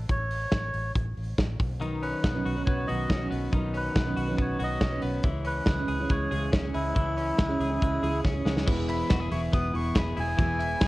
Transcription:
0.09 fingered electric bass A1, melodica C#5, kick, closed hi-hat
0.31 open hi-hat
0.52 fingered electric bass A1, kick, snare, closed hi-hat
0.74 fingered electric bass A1, open hi-hat
0.95 fingered electric bass A1, kick, closed hi-hat
1.17 fingered electric bass A1, open hi-hat
1.38 fingered electric bass A1, kick, snare, closed hi-hat
1.60 fingered electric bass B1, kick, open hi-hat
1.81 clean electric guitar D#3, steel-string acoustic guitar F#3 C#4 D#4 B4, closed hi-hat
2.02 clean electric guitar C#4, melodica B4, open hi-hat
2.24 fingered electric bass B1, clean electric guitar B3, kick, snare, closed hi-hat
2.34 steel-string acoustic guitar B2 D#3 F#3 C#4 D#4 B4
2.45 fingered electric bass B1, clean electric guitar F#4, open hi-hat
2.56 steel-string acoustic guitar B2 D#3 F#3 C#4 D#4 B4
2.65 fingered electric bass B1, clean electric guitar B3, melodica C#5, kick, closed hi-hat
2.87 fingered electric bass B1, steel-string acoustic guitar B2 D#3 F#3 C#4 D#4 B4, clean electric guitar F#4, melodica D#5, open hi-hat
3.09 fingered electric bass B1, clean electric guitar C#4, kick, snare, closed hi-hat
3.20 steel-string acoustic guitar F#3 C#4 D#4 B4
3.30 fingered electric bass B1, clean electric guitar B3, open hi-hat
3.52 fingered electric bass B1, clean electric guitar D#3, steel-string acoustic guitar F#3 C#4 D#4 B4, kick, closed hi-hat
3.74 clean electric guitar C#4, melodica B4, open hi-hat
3.95 fingered electric bass B1, clean electric guitar B3, kick, snare, closed hi-hat
4.05 steel-string acoustic guitar B2 D#3 F#3 C#4 D#4 B4
4.16 fingered electric bass B1, clean electric guitar F#4, open hi-hat
4.28 steel-string acoustic guitar B2 D#3 F#3 C#4 D#4 B4
4.37 fingered electric bass B1, clean electric guitar B3, kick, closed hi-hat
4.41 melodica C#5
4.59 fingered electric bass B1, steel-string acoustic guitar B2 D#3 F#3 C#4 D#4 B4, clean electric guitar F#4, open hi-hat
4.63 melodica D#5
4.81 fingered electric bass B1, clean electric guitar C#4, kick, snare, closed hi-hat
4.92 steel-string acoustic guitar F#3 C#4 D#4 B4
5.02 fingered electric bass B1, clean electric guitar B3, open hi-hat
5.23 fingered electric bass C#2, clean electric guitar E3, steel-string acoustic guitar G#3 C#4 E4 G#4, kick, closed hi-hat
5.45 clean electric guitar C#4, melodica B4, open hi-hat
5.66 fingered electric bass C#2, clean electric guitar G#3, kick, snare, closed hi-hat
5.78 steel-string acoustic guitar C#3 G#3 C#4 E4 G#4
5.88 fingered electric bass C#2, clean electric guitar G#4, open hi-hat
5.99 steel-string acoustic guitar C#3 G#3 C#4 E4 G#4
6.09 fingered electric bass C#2, clean electric guitar G#3, melodica C#5, kick, closed hi-hat
6.31 fingered electric bass C#2, steel-string acoustic guitar C#3 G#3 C#4 E4 G#4, clean electric guitar G#4, open hi-hat
6.52 fingered electric bass C#2, clean electric guitar C#4, kick, snare, closed hi-hat
6.63 steel-string acoustic guitar C#4 E4 G#4
6.74 fingered electric bass C#2, clean electric guitar G#3, melodica E4, open hi-hat
6.94 fingered electric bass C#2, clean electric guitar E3, steel-string acoustic guitar G#3 C#4 E4 G#4, kick, closed hi-hat
7.17 clean electric guitar C#4, open hi-hat
7.38 fingered electric bass C#2, clean electric guitar G#3, kick, snare, closed hi-hat
7.49 steel-string acoustic guitar C#3 G#3 C#4 E4 G#4
7.60 fingered electric bass C#2, clean electric guitar G#4, open hi-hat
7.70 steel-string acoustic guitar C#3 G#3 C#4 E4 G#4
7.82 fingered electric bass C#2, clean electric guitar G#3, kick, closed hi-hat
8.02 fingered electric bass C#2, steel-string acoustic guitar C#3 G#3 C#4 E4 G#4, clean electric guitar G#4, open hi-hat
8.24 fingered electric bass C#2, clean electric guitar C#4, kick, snare
8.34 steel-string acoustic guitar C#4 E4 G#4
8.45 fingered electric bass C#2, clean electric guitar G#3, snare
8.57 snare
8.66 fingered electric bass E1, steel-string acoustic guitar E3 G#3 B3 E4 G#4, clean electric guitar E3, kick, crash
8.88 clean electric guitar E4, melodica B5, clap, open hi-hat
9.10 fingered electric bass E1, clean electric guitar F#4, kick, snare, clap, hi-hat pedal, ride
9.20 clean electric guitar G#4
9.31 fingered electric bass E1, steel-string acoustic guitar G#3 B3 E4 G#4, clean electric guitar E4, melodica C#6, open hi-hat
9.53 fingered electric bass E1, clean electric guitar B3, melodica D#6, kick, hi-hat pedal, ride
9.73 fingered electric bass E1, steel-string acoustic guitar G#3 B3 E4 G#4, clean electric guitar E4, melodica C#6, open hi-hat
9.95 fingered electric bass E1, steel-string acoustic guitar G#3 B3 E4 G#4, clean electric guitar G#4, melodica B5, kick, snare, clap, hi-hat pedal, ride
10.17 fingered electric bass E1, steel-string acoustic guitar G#3 B3 E4 G#4, clean electric guitar E4, melodica G#5, open hi-hat
10.37 fingered electric bass E1, clean electric guitar E3, steel-string acoustic guitar E3 G#3 B3 E4 G#4, kick, hi-hat pedal, ride
10.59 clean electric guitar E4, clap, open hi-hat
10.81 fingered electric bass E1, clean electric guitar G#4, kick, snare, clap, hi-hat pedal, ride

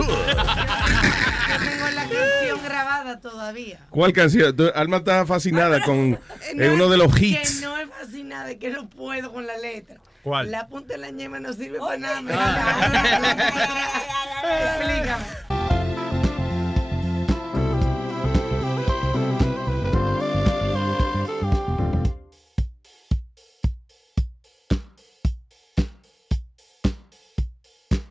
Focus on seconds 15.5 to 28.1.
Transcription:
Already playing: clav C3 F3 A3 E4, string section F3 F4 C5 E5 A5, tenor saxophone G4
15.59 fingered electric bass E1
15.70 fingered electric bass F1, clav C3 F3 A3 E4, tenor saxophone F4, kick, closed hi-hat
15.97 tenor saxophone E4, open hi-hat
16.11 fingered electric bass F1, tenor saxophone C4
16.23 tenor saxophone D4, kick, snare, clap, closed hi-hat
16.38 fingered electric bass F1, tenor saxophone C4
16.50 fingered electric bass F2, open hi-hat
16.76 kick, closed hi-hat
16.92 fingered electric bass F1
17.02 fingered electric bass F2, open hi-hat
17.28 tenor saxophone E4, kick, snare, clap, closed hi-hat
17.54 fingered electric bass C2, clav B2 C3 G3 E4, string section E4 G4 C5 E5 G5 B5, tenor saxophone A4, open hi-hat
17.73 tenor saxophone G4
17.82 kick, closed hi-hat
18.09 tenor saxophone E4, open hi-hat
18.24 fingered electric bass C2, tenor saxophone A4
18.35 kick, snare, clap, closed hi-hat
18.51 fingered electric bass C2
18.61 fingered electric bass C3, tenor saxophone G4, open hi-hat
18.78 tenor saxophone B4
18.88 tenor saxophone C5, kick, closed hi-hat
19.03 fingered electric bass C2
19.13 clav B2 C3 G3 E4, fingered electric bass C3, tenor saxophone A4, open hi-hat
19.31 tenor saxophone G4
19.39 fingered electric bass C3, tenor saxophone B4, kick, snare, clap, closed hi-hat
19.57 tenor saxophone C5
19.65 fingered electric bass C2, tenor saxophone B4, open hi-hat
19.82 fingered electric bass F#1, tenor saxophone B4
19.92 fingered electric bass G1, clav D3 G3 B3 F4, string section D4 G4 C5 D5 F5 C6, tenor saxophone C5, kick, closed hi-hat
20.00 clav C4
20.20 tenor saxophone D5, open hi-hat
20.34 fingered electric bass G1
20.46 kick, snare, clap, closed hi-hat
20.61 fingered electric bass G1
20.73 fingered electric bass G2, tenor saxophone C5, open hi-hat
21.00 kick, closed hi-hat
21.14 fingered electric bass G2
21.25 tenor saxophone A4, open hi-hat
21.42 fingered electric bass G2, tenor saxophone G4
21.52 kick, snare
21.68 fingered electric bass E1
21.78 fingered electric bass D#1, clav D3 G3 C4 F4, mid tom
21.93 fingered electric bass E1, floor tom
22.05 kick, closed hi-hat
22.32 open hi-hat
22.58 kick, closed hi-hat
22.85 open hi-hat
23.11 kick, closed hi-hat
23.37 open hi-hat
23.63 kick, closed hi-hat
23.89 open hi-hat
24.17 kick, closed hi-hat
24.44 open hi-hat
24.71 kick, snare, clap, closed hi-hat
24.98 open hi-hat
25.25 kick, closed hi-hat
25.51 open hi-hat
25.77 kick, snare, clap, closed hi-hat
26.04 open hi-hat
26.31 kick, closed hi-hat
26.58 open hi-hat
26.85 kick, snare, clap, closed hi-hat
27.12 open hi-hat
27.38 kick, closed hi-hat
27.64 open hi-hat
27.91 kick, snare, clap, closed hi-hat

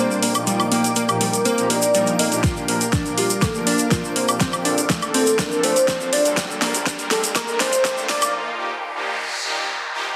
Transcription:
Already playing: supersaw synth A#2 G3 A#3 D4 C5, soft synth lead C5, ambient pad G5, synth texture D6
0.11 shaker
0.22 analog synth bass A#1, synth arpeggio sound A#3, soft synth lead D5, open hi-hat
0.35 supersaw synth A#2 F3 A#3 D#4 F4, closed hi-hat, high woodblock, shaker
0.47 synth arpeggio sound G3, closed hi-hat, shaker
0.60 high woodblock, shaker
0.72 analog synth bass A#1, supersaw synth A#2 F3 A#3 D#4 G4, synth arpeggio sound A#3, open hi-hat
0.84 analog synth bass A#1, closed hi-hat, shaker
0.96 synth arpeggio sound A#3, closed hi-hat, shaker
1.09 supersaw synth A#2 F3 A#3 D#4 G4, closed hi-hat, high woodblock, shaker
1.21 analog synth bass A#1, synth arpeggio sound G3, soft synth lead A#4, open hi-hat
1.33 closed hi-hat, shaker
1.45 synth arpeggio sound A#3, soft synth lead C5, closed hi-hat, shaker
1.58 supersaw synth A#2 F3 A#3 D#4 G4, closed hi-hat, shaker
1.70 analog synth bass A#1, synth arpeggio sound A#3, soft synth lead D5, open hi-hat
1.82 closed hi-hat, shaker
1.94 supersaw synth A#2 F3 A#3 D#4 A#4, synth arpeggio sound G3, closed hi-hat, shaker
2.07 closed hi-hat, shaker
2.19 analog synth bass F2, synth arpeggio sound A#3, soft synth lead D#5, open hi-hat
2.32 supersaw synth A#2 F3 A#3 D4 G4, closed hi-hat, shaker
2.44 synth arpeggio sound F4, kick, snare, closed hi-hat, riser, shaker
2.57 shaker
2.68 analog synth bass A#1, supersaw synth A#2 F3 A#3 D4 A#4, synth arpeggio sound A#3, open hi-hat
2.81 analog synth bass A#1, closed hi-hat, shaker
2.92 synth arpeggio sound D4, kick, snare, closed hi-hat, shaker
3.06 supersaw synth A#2 F3 A#3 D4 A#4, closed hi-hat, shaker
3.17 analog synth bass A#1, synth arpeggio sound F4, soft synth lead G4, open hi-hat
3.30 closed hi-hat, shaker
3.41 synth arpeggio sound A#3, soft synth lead A4, kick, snare, closed hi-hat, high woodblock, shaker
3.55 supersaw synth A#2 F3 A#3 D4 A#4, shaker
3.67 analog synth bass A#2, synth arpeggio sound D4, soft synth lead A#4, open hi-hat
3.78 closed hi-hat, shaker
3.91 supersaw synth A#2 F3 A#3 D4 C5, synth arpeggio sound F4, kick, snare, closed hi-hat, shaker
4.04 shaker
4.16 analog synth bass A#1, synth arpeggio sound A#3, soft synth lead C5, open hi-hat
4.28 supersaw synth A#2 F3 C4 D4 G4, closed hi-hat, high woodblock, shaker
4.40 synth arpeggio sound C4, kick, snare, closed hi-hat, shaker
4.53 high woodblock, shaker
4.65 analog synth bass A#1, supersaw synth A#2 F3 C4 D4 A4, synth arpeggio sound D4, open hi-hat
4.78 analog synth bass A#1, closed hi-hat, shaker
4.90 synth arpeggio sound A3, kick, snare, closed hi-hat, shaker
5.02 supersaw synth A#2 F3 C4 D4 A4, closed hi-hat, high woodblock, shaker
5.14 analog synth bass A#1, synth arpeggio sound C4, soft synth lead A4, open hi-hat
5.27 closed hi-hat, shaker
5.39 synth arpeggio sound D4, soft synth lead A#4, kick, snare, closed hi-hat, shaker
5.52 supersaw synth A#2 F3 C4 D4 A4, shaker
5.63 analog synth bass A#2, synth arpeggio sound A3, soft synth lead C5, open hi-hat
5.76 closed hi-hat, shaker
5.88 supersaw synth A#2 F3 C4 D4 C5, synth arpeggio sound C4, kick, snare, closed hi-hat, shaker
6.00 shaker
6.13 analog synth bass A#1, synth arpeggio sound D4, soft synth lead D5, open hi-hat
6.25 supersaw synth A#2 G3 A#3 D4 A4, closed hi-hat, shaker
6.37 synth arpeggio sound G3, kick, snare, closed hi-hat, shaker
6.51 shaker
6.62 analog synth bass A#1, supersaw synth A#2 G3 A#3 D4 A#4, synth arpeggio sound A#3, snare, open hi-hat
6.74 analog synth bass A#1, closed hi-hat, shaker
6.86 synth arpeggio sound D4, kick, snare, closed hi-hat, shaker
6.99 supersaw synth A#2 G3 A#3 D4 A#4, closed hi-hat, shaker
7.11 analog synth bass A#1, synth arpeggio sound G3, soft synth lead A4, snare, open hi-hat
7.24 closed hi-hat, shaker
7.35 synth arpeggio sound A#3, soft synth lead A#4, kick, snare, closed hi-hat, high woodblock, shaker
7.48 supersaw synth A#2 G3 A#3 D4 A#4, shaker
7.60 analog synth bass A#2, synth arpeggio sound D4, soft synth lead C5, snare, open hi-hat
7.73 closed hi-hat, shaker
7.85 supersaw synth A#2 G3 A#3 D4 C5, synth arpeggio sound G3, kick, snare, closed hi-hat, shaker
7.98 shaker
8.09 analog synth bass A#1, synth arpeggio sound A#3, soft synth lead D5, snare, open hi-hat
8.22 supersaw synth A#2 F3 A#3 D#4 F4, closed hi-hat, high woodblock, shaker
8.34 noise sweep
8.59 supersaw synth A#2 F3 A#3 D#4 G4
8.96 supersaw synth A#2 F3 A#3 D#4 G4
9.45 supersaw synth A#2 F3 A#3 D#4 G4
9.94 supersaw synth A#2 F3 A#3 D#4 G4

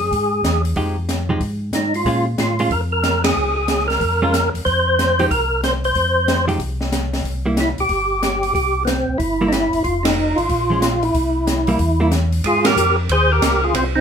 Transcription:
Already playing: tonewheel organ G#4
0.00 tonewheel organ F#2
0.11 tonewheel organ G#2, kick, open hi-hat
0.44 tonewheel organ E2, snare, closed hi-hat
0.65 open hi-hat
0.76 tonewheel organ F2, hollow-body jazz guitar F3 G#3 D#4 G4, kick, open hi-hat
1.09 snare, closed hi-hat
1.29 hollow-body jazz guitar F3 G#3 D#4 G4
1.40 tonewheel organ G#2, kick, open hi-hat
1.73 tonewheel organ G#2 D#4, snare, closed hi-hat
1.94 tonewheel organ F4, open hi-hat
2.05 tonewheel organ A#2, hollow-body jazz guitar G#3 C#4 F4, kick, open hi-hat
2.38 tonewheel organ A2 F4, snare, closed hi-hat
2.59 hollow-body jazz guitar G#3 C#4 F4, open hi-hat
2.71 tonewheel organ F2 A#4, kick, open hi-hat
2.92 tonewheel organ A#4
3.03 snare, closed hi-hat
3.24 tonewheel organ G#4, snare, ride
3.36 tonewheel organ C#2
3.56 tonewheel organ G#4
3.68 snare, closed hi-hat
3.79 snare
3.88 tonewheel organ A#4, snare, open hi-hat
4.00 tonewheel organ F2, kick, open hi-hat
4.22 hollow-body jazz guitar G#3 C#4 F4
4.34 snare, closed hi-hat
4.54 tonewheel organ F2, open hi-hat
4.65 tonewheel organ F2 C5, kick, open hi-hat
4.99 snare, closed hi-hat
5.19 hollow-body jazz guitar F3 G#3 D#4 G4, open hi-hat
5.31 tonewheel organ C2 A#4, kick, open hi-hat
5.63 tonewheel organ C5, snare, closed hi-hat
5.84 tonewheel organ C5, open hi-hat
5.95 tonewheel organ F2, kick, open hi-hat
6.28 snare, closed hi-hat
6.48 hollow-body jazz guitar F3 G#3 D#4 G4, open hi-hat
6.59 tonewheel organ C2, kick, open hi-hat
6.81 snare
6.92 snare, closed hi-hat
7.13 snare, open hi-hat
7.24 tonewheel organ C2, kick, open hi-hat
7.46 hollow-body jazz guitar G3 A#3 E4
7.57 tonewheel organ E4, snare, closed hi-hat
7.78 tonewheel organ C2 G4, open hi-hat
7.89 tonewheel organ G1, kick, open hi-hat
8.23 tonewheel organ G4, snare, closed hi-hat
8.43 open hi-hat
8.55 tonewheel organ C2 G4, kick, open hi-hat
8.85 tonewheel organ B3 C4, snare, closed hi-hat
9.08 tonewheel organ C2
9.18 tonewheel organ G1 E4, kick, open hi-hat
9.41 hollow-body jazz guitar G3 A#3 E4
9.48 tonewheel organ D#4, snare, closed hi-hat
9.52 tonewheel organ E4
9.73 tonewheel organ G1, open hi-hat
9.84 tonewheel organ F1 F4, kick, open hi-hat
10.03 tonewheel organ D#4, snare, ride
10.36 tonewheel organ G#1 F4, open hi-hat
10.49 tonewheel organ A#1, kick, open hi-hat
10.70 hollow-body jazz guitar F3 G#3 C#4
10.82 snare, closed hi-hat
11.03 tonewheel organ E4, open hi-hat
11.14 tonewheel organ C2, kick, open hi-hat
11.47 snare, closed hi-hat
11.67 hollow-body jazz guitar G3 A#3 E4, open hi-hat
11.79 tonewheel organ E2, kick, open hi-hat
12.00 hollow-body jazz guitar G3 A#3 E4
12.11 snare, closed hi-hat
12.32 open hi-hat
12.44 tonewheel organ G#2 F4 G#4, kick, ride
12.65 tonewheel organ G4 A#4, snare, ride
12.76 tonewheel organ F2, hi-hat pedal
13.09 tonewheel organ D#2 C5, kick, ride
13.13 tonewheel organ G#4
13.32 tonewheel organ G4 A#4
13.41 tonewheel organ C#2, kick, snare, hi-hat pedal, ride
13.64 tonewheel organ F4 G#4
13.74 tonewheel organ C2 C4 F4, kick, ride
13.95 tonewheel organ C4 D#4

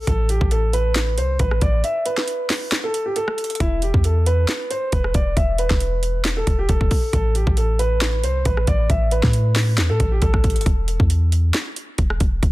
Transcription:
0.07 808-style bass A1, grand piano A4, kick, closed hi-hat
0.29 grand piano G4, closed hi-hat
0.41 808-style bass A1, kick
0.51 grand piano A4, closed hi-hat
0.73 grand piano B4, closed hi-hat
0.96 snare, clap, closed hi-hat
1.18 808-style bass C2, grand piano C5, closed hi-hat
1.39 808-style bass A1, grand piano B4, kick, closed hi-hat
1.51 cross-stick
1.61 808-style bass A1, grand piano D5, kick, closed hi-hat
1.84 grand piano E5, closed hi-hat
2.06 grand piano B4, closed hi-hat
2.18 snare
2.28 closed hi-hat
2.50 snare, clap, open hi-hat
2.72 snare, clap, closed hi-hat
2.84 grand piano A4
2.94 closed hi-hat
3.06 grand piano G4
3.16 grand piano A4, closed hi-hat
3.28 cross-stick
3.38 closed hi-hat, open hi-hat
3.44 closed hi-hat
3.50 closed hi-hat
3.55 closed hi-hat
3.60 808-style bass E1, grand piano E4, kick, closed hi-hat
3.82 grand piano G4, closed hi-hat
3.94 808-style bass E2, kick
4.04 grand piano A4, closed hi-hat
4.26 grand piano B4, closed hi-hat
4.48 snare, clap, closed hi-hat
4.70 grand piano C5, closed hi-hat
4.92 808-style bass E1, grand piano B4, kick, closed hi-hat
5.04 cross-stick
5.14 808-style bass E1, grand piano D5, kick, closed hi-hat
5.37 808-style bass E1, grand piano E5, kick, closed hi-hat
5.58 grand piano B4, closed hi-hat
5.70 808-style bass E1, kick, snare
5.80 closed hi-hat
6.03 closed hi-hat
6.25 snare, clap, closed hi-hat
6.37 grand piano A4
6.47 808-style bass E1, kick, closed hi-hat
6.59 grand piano G4
6.69 808-style bass E1, grand piano A4, kick, closed hi-hat
6.81 kick
6.91 kick, open hi-hat
7.13 808-style bass A1, grand piano A4, kick, closed hi-hat
7.35 grand piano G4, closed hi-hat
7.47 808-style bass A1, kick
7.57 grand piano A4, closed hi-hat
7.79 grand piano B4, closed hi-hat
8.01 snare, clap, closed hi-hat
8.23 808-style bass C2, grand piano C5, closed hi-hat
8.45 808-style bass A1, grand piano B4, kick, closed hi-hat
8.57 cross-stick
8.67 808-style bass A1, grand piano D5, kick, closed hi-hat
8.90 808-style bass A1, grand piano E5, kick, closed hi-hat
9.11 grand piano B4, closed hi-hat
9.23 808-style bass A2, kick, snare
9.33 closed hi-hat
9.56 snare, clap, open hi-hat
9.78 808-style bass E2, snare, clap, closed hi-hat
9.90 808-style bass A2, grand piano A4
10.00 808-style bass A1, kick, closed hi-hat
10.12 grand piano G4
10.22 808-style bass A1, grand piano A4, kick, closed hi-hat
10.34 kick, cross-stick
10.44 kick, closed hi-hat, open hi-hat
10.50 closed hi-hat
10.56 808-style bass G1, closed hi-hat
10.61 closed hi-hat
10.66 808-style bass E1, kick, closed hi-hat
10.88 closed hi-hat
11.00 808-style bass E2, kick
11.10 closed hi-hat
11.32 closed hi-hat
11.54 snare, clap, closed hi-hat
11.76 closed hi-hat
11.98 808-style bass E1, kick, closed hi-hat
12.10 cross-stick
12.20 808-style bass E1, kick, closed hi-hat
12.43 808-style bass E1, kick, closed hi-hat

